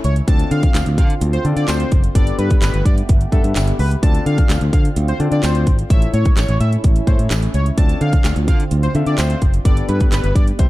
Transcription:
Already playing: A3 C#4 E4
0.04 C#2 C#5, closed hi-hat
0.16 closed hi-hat
0.27 D2 D3 C4 D4 F4 A4 D5 A5, kick, closed hi-hat
0.39 closed hi-hat
0.51 D3 F5, closed hi-hat
0.63 kick, closed hi-hat
0.74 D2, snare, clap, closed hi-hat, tambourine
0.86 D2, closed hi-hat
0.98 D3 F5, kick, closed hi-hat
1.10 closed hi-hat
1.21 D2, closed hi-hat
1.33 C5, closed hi-hat
1.45 D3 C4 D4 F4 A4 D5, closed hi-hat
1.56 D3 D5, closed hi-hat
1.68 D2 C5, snare, clap, closed hi-hat, tambourine
1.80 closed hi-hat
1.92 F#1, kick, closed hi-hat
2.04 closed hi-hat
2.15 G1 A3 B3 D4 G4 A4 D5, kick, closed hi-hat
2.27 closed hi-hat
2.39 G2 B4, closed hi-hat
2.50 kick, closed hi-hat
2.62 G1 B4, snare, clap, closed hi-hat, tambourine
2.74 G1, closed hi-hat
2.85 G2 D5, kick, closed hi-hat
2.98 closed hi-hat
3.09 G1, kick, closed hi-hat
3.21 closed hi-hat
3.32 G2 B3 D4 G4 A4 E5, kick, closed hi-hat
3.44 G2, closed hi-hat
3.55 G1, snare, clap, closed hi-hat, tambourine
3.67 closed hi-hat
3.79 C#2 B4, open hi-hat
3.91 closed hi-hat
4.03 D2 D3 C4 D4 F4 A4 D5 A5, kick, closed hi-hat
4.15 closed hi-hat
4.26 D3 F5, closed hi-hat
4.38 kick, closed hi-hat
4.49 D2, snare, clap, closed hi-hat, tambourine
4.61 D2, closed hi-hat
4.73 D3 F5, kick, closed hi-hat
4.85 closed hi-hat
4.96 D2, closed hi-hat
5.08 C5, closed hi-hat
5.20 D3 C4 D4 F4 A4 D5, closed hi-hat
5.32 D3 D5, closed hi-hat
5.43 D2 C5, snare, clap, closed hi-hat, tambourine
5.55 closed hi-hat
5.67 G#1, kick, closed hi-hat
5.79 closed hi-hat
5.90 A1 A3 C#4 E4 A4 C#5 E5, kick, closed hi-hat
6.02 closed hi-hat
6.14 A2 C#5, closed hi-hat
6.25 kick, closed hi-hat
6.37 A1 C#5, snare, clap, closed hi-hat, tambourine
6.49 A1, closed hi-hat
6.60 A2 E5, closed hi-hat
6.73 closed hi-hat
6.84 A1, kick, closed hi-hat
6.96 closed hi-hat
7.07 A2 E4 A4 C5 C#5, kick, closed hi-hat
7.19 A2, closed hi-hat
7.30 A1, snare, clap, closed hi-hat, tambourine
7.42 closed hi-hat
7.54 C#2 C#5, closed hi-hat
7.66 closed hi-hat
7.77 D2 D3 C4 D4 F4 A4 D5 A5, kick, closed hi-hat
7.89 closed hi-hat
8.01 D3 F5, closed hi-hat
8.13 kick, closed hi-hat
8.24 D2, snare, clap, closed hi-hat, tambourine
8.36 D2, closed hi-hat
8.48 D3 F5, kick, closed hi-hat
8.60 closed hi-hat
8.71 D2, closed hi-hat
8.83 C5, closed hi-hat
8.95 D3 C4 D4 F4 A4 E5, closed hi-hat
9.06 D3 D5, closed hi-hat
9.18 D2 C5, snare, clap, closed hi-hat, tambourine
9.30 closed hi-hat
9.42 F#1, kick, closed hi-hat
9.54 closed hi-hat
9.65 G1 A3 B3 D4 G4 A4 D5, kick, closed hi-hat
9.77 closed hi-hat
9.89 G2 B4, closed hi-hat
10.00 kick, closed hi-hat
10.12 G1 B4, snare, clap, closed hi-hat, tambourine
10.24 G1, closed hi-hat
10.35 G2 D5, kick, closed hi-hat
10.48 closed hi-hat
10.59 C2 C3 G3 E4 G4 C5, kick, closed hi-hat

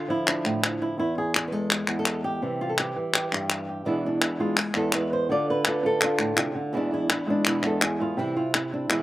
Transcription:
Already playing: D3 F4
0.08 F3 E4
0.27 D4, clap
0.45 A2, clap
0.64 F3, clap
0.82 E4
0.98 E2 E4
1.18 G#4
1.35 G#4, clap
1.48 B4
1.52 G#3 A4
1.70 G#4, clap
1.88 E2, clap
1.99 A4
2.06 clap
2.24 G4
2.42 C3 E3 G3
2.61 F4
2.69 A4
2.78 G4, clap
2.96 E3
3.14 G4, clap
3.32 G2 G3, clap
3.50 clap
3.69 G4
3.85 E2 B2 E3 G#3 B3 D4 E4
4.06 D4
4.21 E3 G#3 B3 E4, clap
4.39 E3 G#3 B3 E4 F4
4.57 G#4, muted nylon-string guitar stroke, clap
4.74 E2 E3 G#3 B3 E4 A4, clap
4.93 E3 G#3 B3 E4 B4, clap
5.13 C5
5.29 D3 A3 D4 F4 A4 D5
5.50 B4
5.65 D3 A3 D4 F4 A4, clap
5.83 A3 D4 F4 A4
6.01 F4, muted nylon-string guitar stroke, clap
6.19 A2 A3 D4 F4, clap
6.36 C3 A3 D4 F4, clap
6.55 D3
6.73 E2 B2 E3 G#3 B3 E4
6.77 D4
6.91 E3 G#3 B3 E4
7.09 E4, muted nylon-string guitar stroke, clap
7.27 E3 G#3 B3 D4 E4
7.45 E2 B2 E3 G#3 B3 E4, clap
7.63 E2 E3 G#3 B3 E4 A4, clap
7.81 G#4, muted nylon-string guitar stroke, clap
8.00 E3 G#3 B3 E4 F4
8.17 C3 E3 G3 C4 E4
8.36 G3 C4 E4 F4
8.54 E4, muted nylon-string guitar stroke, clap
8.72 G3 C4 D4 E4
8.90 E2 B2 E3 G#3 B3 E4, clap

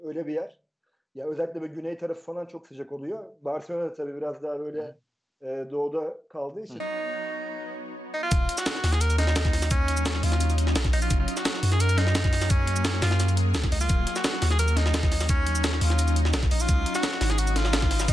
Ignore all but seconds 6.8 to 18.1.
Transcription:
Already playing: B3 D#4 F#4
8.14 D#4
8.23 F4
8.31 D#1 F#3 C#4 D#4, kick, closed hi-hat, cabasa
8.49 closed hi-hat
8.58 F#4, snare, cabasa
8.66 snare, closed hi-hat, cabasa
8.75 snare
8.84 D#2, snare, closed hi-hat, open hi-hat
8.92 G#4, snare, closed hi-hat
9.01 A#4, closed hi-hat, cabasa
9.10 closed hi-hat, cabasa
9.18 D#4, snare, closed hi-hat
9.27 snare
9.36 snare, closed hi-hat, cabasa
9.45 kick, snare
9.53 snare, closed hi-hat, open hi-hat
9.62 snare, cabasa
9.71 C#4, kick, closed hi-hat, cabasa
9.88 closed hi-hat
9.97 cabasa
10.06 snare, closed hi-hat, cabasa
10.15 snare
10.23 D#2 F4, closed hi-hat, open hi-hat
10.32 snare, closed hi-hat
10.41 closed hi-hat, cabasa
10.50 closed hi-hat, cabasa
10.58 closed hi-hat
10.67 snare
10.76 A#1, snare, closed hi-hat, cabasa
10.84 kick, snare
10.93 A#1 D#4, closed hi-hat, open hi-hat
11.02 F4, cabasa
11.10 F#1 A#3 G#4, kick, closed hi-hat, cabasa
11.20 F4
11.28 closed hi-hat
11.37 F#4, snare, cabasa
11.45 snare, closed hi-hat, cabasa
11.54 snare
11.63 F#2, closed hi-hat, open hi-hat
11.72 G#4, snare, closed hi-hat
11.80 A#4, closed hi-hat, cabasa
11.89 closed hi-hat, cabasa
11.98 D#4, snare, closed hi-hat
12.07 snare
12.15 snare, closed hi-hat, cabasa
12.24 kick, snare
12.33 snare, closed hi-hat, open hi-hat
12.41 snare, cabasa
12.50 C#4, kick, closed hi-hat, cabasa
12.67 closed hi-hat
12.76 cabasa
12.85 snare, closed hi-hat, cabasa
12.94 snare
13.02 F#2 F4, snare, closed hi-hat, open hi-hat, cabasa
13.11 snare, closed hi-hat
13.20 snare, closed hi-hat, cabasa
13.28 closed hi-hat, cabasa
13.37 closed hi-hat
13.55 C#2, snare, closed hi-hat, cabasa
13.63 kick, snare
13.72 C#2 D#4, closed hi-hat, open hi-hat
13.81 F4, cabasa
13.89 D#1 C#4 D#4, kick, closed hi-hat, cabasa
14.07 closed hi-hat
14.16 F#4, snare, cabasa
14.24 snare, closed hi-hat, cabasa
14.33 snare
14.42 D#2, snare, closed hi-hat, open hi-hat
14.51 G#4, snare, closed hi-hat
14.59 A#4, closed hi-hat, cabasa
14.68 closed hi-hat, cabasa
14.77 D#4, snare, closed hi-hat
14.86 snare
14.94 snare, closed hi-hat, cabasa
15.03 kick, snare
15.12 snare, closed hi-hat, open hi-hat
15.20 snare, cabasa
15.29 C#4, kick, closed hi-hat, cabasa
15.46 closed hi-hat
15.55 cabasa
15.64 snare, closed hi-hat, cabasa
15.73 snare
15.81 D#2 F4, closed hi-hat, open hi-hat
15.90 snare, closed hi-hat
15.99 closed hi-hat, cabasa
16.08 closed hi-hat, cabasa
16.16 closed hi-hat
16.25 snare
16.34 A#1, snare, closed hi-hat, cabasa
16.43 kick, snare
16.51 A#1 D#4, closed hi-hat, open hi-hat
16.60 F4, cabasa
16.69 C#2 F#3 D#4 B4, kick, closed hi-hat, cabasa
16.86 closed hi-hat
16.95 F#4, snare, cabasa
17.03 snare, closed hi-hat, cabasa
17.12 snare
17.21 G#1, snare, closed hi-hat, open hi-hat
17.30 G#4, snare, closed hi-hat
17.38 F#4, closed hi-hat, cabasa
17.47 closed hi-hat, cabasa
17.56 F4, snare, closed hi-hat
17.65 snare
17.73 snare, closed hi-hat, cabasa
17.82 kick, snare
17.91 snare, closed hi-hat, open hi-hat
18.00 snare, cabasa
18.08 D#4, kick, closed hi-hat, cabasa

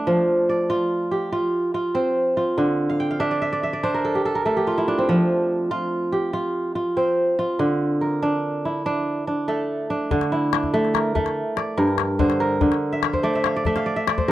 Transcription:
Already playing: A3 D4 E4 A4
0.07 F3
0.49 D5
0.70 F4
1.11 G4
1.32 F4
1.74 F4
1.95 C4 C5
2.37 F4
2.58 D3
2.90 F5
3.00 G5
3.11 F5
3.20 D4 E5
3.31 D5
3.42 E5
3.53 D5
3.63 E5
3.73 D5
3.83 D4 C5
3.94 A#4
4.05 A4
4.15 G4
4.25 A4
4.35 A#4
4.45 A3 A4
4.57 G4
4.67 F4
4.78 E4
4.88 D4
4.98 C4
5.09 F3
5.71 F4
6.12 G4
6.33 F4
6.75 F4
6.97 C4 C5
7.39 F4
7.59 D3
8.01 A#4
8.22 D4
8.65 E4
8.86 D4
9.27 D4
9.48 A3 A4
9.90 D4
10.11 D3, calabash thump
10.21 calabash click
10.32 E4
10.53 D4, calabash click
10.63 calabash thump
10.74 A3, calabash click
10.85 calabash click
10.94 A#4, calabash click
11.15 A3, calabash thump
11.26 calabash click
11.57 D5, calabash click
11.77 G2 A#4, calabash click
11.88 calabash click
11.98 calabash click
12.19 D3 C5, calabash thump
12.30 calabash click
12.40 A#4, calabash click
12.61 D3, calabash thump
12.72 calabash click
12.93 E5
13.03 F5, calabash click
13.13 C5, calabash thump
13.23 A3 D5, calabash click
13.34 E5, calabash click
13.44 F5, calabash click
13.56 D5
13.65 A3 E5, calabash thump
13.76 F5, calabash click
13.86 D5
13.96 E5
14.07 D5, calabash click
14.18 C5, calabash thump

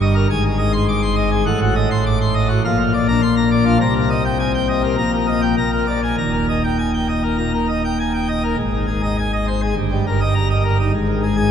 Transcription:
Already playing: G1 G2
0.02 D#5
0.15 A#4
0.31 G#1 G#2 G#5
0.45 G#4
0.59 D#5
0.73 C6
0.89 D6
1.02 C6
1.16 D#5
1.32 G#4
1.46 A1 A2 F#5
1.61 F#4
1.76 D#5
1.91 C6
2.06 D6
2.21 C6
2.35 D#5
2.49 F#4
2.64 A#1 A#2 F5
2.80 F4
2.94 D5
3.08 D4 A#5
3.22 C6
3.37 A#5
3.51 D5
3.65 D4 F4
3.81 C2 C3 A#5
3.95 A#4
4.10 D#5
4.25 G5
4.39 G#5
4.54 G5
4.69 D#5
4.83 A#4
4.98 A#1 A#2 A#5
5.13 A#4
5.27 D#5
5.42 G5
5.58 A#1 A#2 A#5
5.72 A#4
5.87 D5
6.03 G#5
6.18 D#1 D#2 A#5
6.33 A#4
6.49 D#5
6.64 G5
6.79 G#5
6.94 G5
7.09 D#5
7.23 A#4
7.38 A#2 A#5
7.53 A#4
7.69 D#5
7.85 G5
8.00 G#5
8.14 G5
8.29 D#5
8.43 A#4
8.58 G#1 G#2
8.73 D#3
8.88 G#4
9.03 D#5
9.19 G#5
9.33 D#5
9.48 C5
9.62 G#4
9.77 G1 G2
9.92 G3
10.07 A#4
10.21 D#5
10.35 A#5
10.50 D#5
10.64 A#4
10.80 D#4
10.94 G#1 G#2
11.09 D#3
11.23 G#4
11.37 G#5

